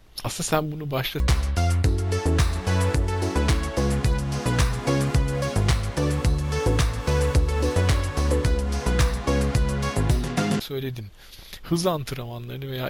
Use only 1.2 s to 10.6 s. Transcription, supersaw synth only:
1.85 F#3 C#4 E4 A4
3.77 C#3 G#3 B3 F4
5.97 D3 B3 A4 C#5
8.45 C#3 G#3 F4

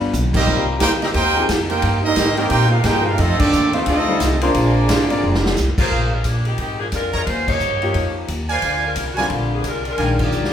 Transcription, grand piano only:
Already playing: G3 B3 D4 F4
0.47 G3 C4 F4 A#4
1.35 F3 A#3 D#4 G#4
2.85 F3 A#3 D#4 G#4
4.08 G3 C4 F4 A4
4.42 C4 F4 A#4 C5
5.10 C4 F4 A#4 D5
7.82 F3 A#3 D#4 G4
9.18 D3 G3 C4 F4
9.99 D#3 G#3 D4 G5

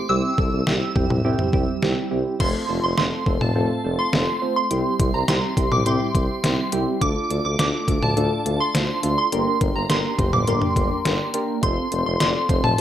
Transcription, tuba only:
0.09 C2
0.38 C2
0.53 C2
0.67 C2
0.96 C2
1.10 C2
1.25 C2
1.53 C2
1.82 C2
2.11 C2
2.40 F1
2.69 F1
2.83 F1
2.98 F1
3.26 F1
3.41 F1
3.56 F1
3.84 F1
4.13 F1
4.71 C2
5.00 C2
5.14 C2
5.28 C2
5.57 C2
5.72 C2
5.86 C2
6.15 C2
6.44 C2
6.73 C2
7.01 D2
7.30 D2
7.45 D2
7.59 D2
7.88 D2
8.02 D2
8.17 D2
8.46 D2
8.75 D2
9.03 D2
9.32 G1
9.61 G1
9.76 G1
9.90 G1
10.19 G1
10.33 G1
10.48 G1
10.76 G1
11.05 G1
11.63 F1
11.92 F1
12.06 F1
12.20 F1
12.49 F1
12.64 F1

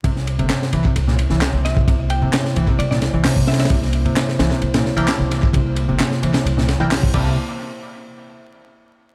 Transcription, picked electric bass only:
0.04 C3
0.39 C3
0.73 E3
0.85 C3
1.08 A#2
1.31 E3
1.42 C3
1.88 C3
2.22 C3
2.57 E3
2.69 C3
2.91 A#2
3.14 E3
3.25 C3
3.71 C3
4.05 C3
4.40 E3
4.51 C3
4.74 A#2
4.97 E3
5.08 C3
5.54 C3
5.89 C3
6.23 E3
6.34 C3
6.57 A#2
6.80 E3
6.91 C3
7.14 C3

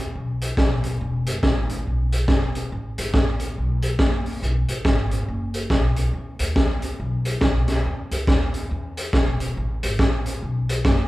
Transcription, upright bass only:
0.15 B1
0.58 B1
1.01 E1
1.27 F#1
1.43 G#1
1.87 B1
2.28 E1
2.72 A1
2.98 G#1
3.14 A1
3.58 B1
4.00 F#1
4.43 B1
4.69 A1
4.85 G#1
5.28 F#1
5.71 B1
6.13 E2
6.40 D#2
6.56 C#2
7.00 B1
7.42 B1
7.86 E2
8.11 C#2
8.28 D#2
8.71 E2
9.14 E1
9.57 A1
9.83 G#1
9.99 A1
10.43 B1
10.85 F#1

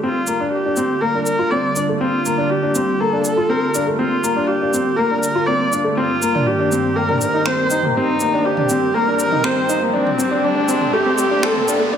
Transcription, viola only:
0.05 F4
0.53 G4
1.01 A#4
1.26 A#4
1.51 D5
2.01 F4
2.50 G4
3.00 A4
3.25 A4
3.50 A#4
3.99 F4
4.47 G4
4.97 A#4
5.21 A#4
5.47 D5
5.97 F4
6.47 G4
6.96 A#4
7.21 A#4
7.46 C5
7.96 D#4
8.45 G4
8.95 A#4
9.20 A#4
9.45 C5
9.94 C4
10.44 D4
10.94 G4
11.19 G4
11.45 A4
11.94 G4

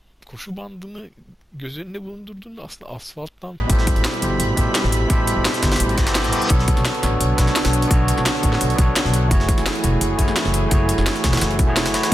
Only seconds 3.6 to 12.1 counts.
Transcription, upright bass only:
3.70 A1
3.96 A1
4.22 G1
4.40 A1
4.57 A1
4.84 A1
5.10 A1
5.37 A1
5.63 G1
5.80 A1
5.98 G1
6.25 A1
6.50 B1
6.77 B1
7.03 A1
7.21 B1
7.38 B1
7.65 B1
7.91 B1
8.18 B1
8.43 A1
8.61 B1
8.79 B1
9.05 B1
9.31 F#1
9.58 F#1
9.84 E1
10.01 F#1
10.19 F#1
10.45 F#1
10.71 F#1
10.98 F#1
11.24 E1
11.41 F#1
11.59 E1
11.86 F#1

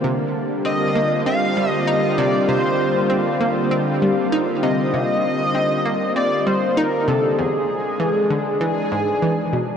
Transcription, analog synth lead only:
0.66 D#5
1.27 F5
1.71 D#5
1.88 D#5
2.18 D5
2.49 C5
4.63 D#5
6.16 D5
6.47 C5
6.77 A#4
7.08 A4
7.38 G#4

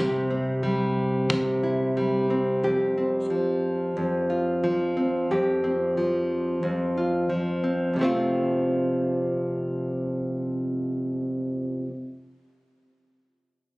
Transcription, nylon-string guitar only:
Already playing: C3 G3 C4 E4 G4
0.30 C4
0.63 G3
1.30 C3
1.63 E4
1.97 G3
2.30 C4
2.64 F2 G4
2.98 C4
3.30 F3
3.97 F2
4.30 F4
4.64 F3
4.97 C4
5.31 F2 G4
5.64 C4
5.97 F3
6.63 F2
6.98 F4
7.30 F3
7.64 C4
7.93 F2 C3
7.99 F3 A3 C4
8.04 F4

